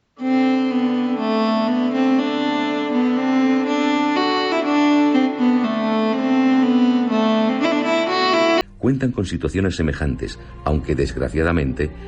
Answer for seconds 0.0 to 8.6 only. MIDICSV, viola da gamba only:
0, 0, Header, 1, 2, 480
1, 0, Start_track
1, 0, Tempo, 491803
1, 214, Time_signature, 3, 2, 24, 8
1, 8403, End_track
2, 0, Start_track
2, 0, Title_t, "Viola da gamba"
2, 0, Program_c, 0, 42
2, 207, Note_on_c, 0, 60, 74
2, 691, Note_on_c, 0, 59, 72
2, 706, Note_off_c, 0, 60, 0
2, 1163, Note_off_c, 0, 59, 0
2, 1169, Note_on_c, 0, 57, 72
2, 1640, Note_on_c, 0, 59, 76
2, 1654, Note_off_c, 0, 57, 0
2, 1884, Note_off_c, 0, 59, 0
2, 1890, Note_on_c, 0, 60, 71
2, 2132, Note_on_c, 0, 62, 79
2, 2147, Note_off_c, 0, 60, 0
2, 2843, Note_off_c, 0, 62, 0
2, 2849, Note_on_c, 0, 59, 71
2, 3092, Note_on_c, 0, 60, 80
2, 3107, Note_off_c, 0, 59, 0
2, 3571, Note_off_c, 0, 60, 0
2, 3576, Note_on_c, 0, 62, 80
2, 4063, Note_on_c, 0, 66, 82
2, 4078, Note_off_c, 0, 62, 0
2, 4407, Note_on_c, 0, 64, 76
2, 4421, Note_off_c, 0, 66, 0
2, 4528, Note_off_c, 0, 64, 0
2, 4533, Note_on_c, 0, 62, 84
2, 4980, Note_off_c, 0, 62, 0
2, 5017, Note_on_c, 0, 60, 73
2, 5124, Note_off_c, 0, 60, 0
2, 5260, Note_on_c, 0, 59, 80
2, 5502, Note_on_c, 0, 57, 73
2, 5517, Note_off_c, 0, 59, 0
2, 5981, Note_on_c, 0, 60, 83
2, 5995, Note_off_c, 0, 57, 0
2, 6463, Note_on_c, 0, 59, 84
2, 6478, Note_off_c, 0, 60, 0
2, 6923, Note_off_c, 0, 59, 0
2, 6929, Note_on_c, 0, 57, 73
2, 7309, Note_on_c, 0, 60, 77
2, 7324, Note_off_c, 0, 57, 0
2, 7416, Note_off_c, 0, 60, 0
2, 7421, Note_on_c, 0, 62, 85
2, 7459, Note_on_c, 0, 64, 70
2, 7473, Note_off_c, 0, 62, 0
2, 7530, Note_on_c, 0, 62, 87
2, 7545, Note_off_c, 0, 64, 0
2, 7652, Note_off_c, 0, 62, 0
2, 7661, Note_on_c, 0, 64, 80
2, 7880, Note_off_c, 0, 64, 0
2, 7895, Note_on_c, 0, 66, 88
2, 8133, Note_on_c, 0, 64, 89
2, 8147, Note_off_c, 0, 66, 0
2, 8369, Note_on_c, 0, 66, 84
2, 8383, Note_off_c, 0, 64, 0
2, 8403, Note_off_c, 0, 66, 0
2, 8403, End_track
0, 0, End_of_file